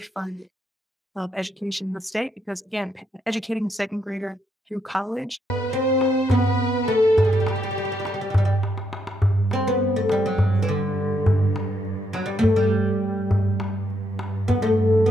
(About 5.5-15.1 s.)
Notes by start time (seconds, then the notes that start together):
Already playing: B3 B4
5.70 C4 C5
6.01 darbuka tek
6.30 B3 B4, darbuka dum
6.88 A3 A4
7.17 G3 G4, darbuka dum
7.25 G3
7.33 G3
7.40 G3
7.47 G3, darbuka tek
7.56 G3
7.63 G3
7.71 G3
7.78 G3
7.85 G3
7.92 G3
8.00 G3
8.05 G3, darbuka tek
8.14 G3
8.21 G3
8.30 G3
8.34 G3, darbuka dum
8.45 G3
8.49 darbuka ka
8.63 darbuka tek
8.78 darbuka ka
8.93 darbuka tek
9.07 darbuka ka
9.22 G2, darbuka dum
9.51 C4, darbuka tek
9.67 B3
9.81 darbuka ka
9.96 A3
10.09 G3, darbuka tek
10.26 F#3
10.38 darbuka dum
10.53 darbuka ka
10.62 E3
10.68 D3
11.26 darbuka dum
11.56 darbuka tek
11.85 darbuka ka
12.13 F#3, darbuka tek
12.26 G3
12.39 A3
12.43 darbuka dum
12.56 G3, darbuka ka
13.30 G2, darbuka dum
13.60 darbuka tek
13.90 darbuka ka
14.19 darbuka tek
14.48 B3, darbuka dum
14.62 A3, darbuka ka
15.06 B3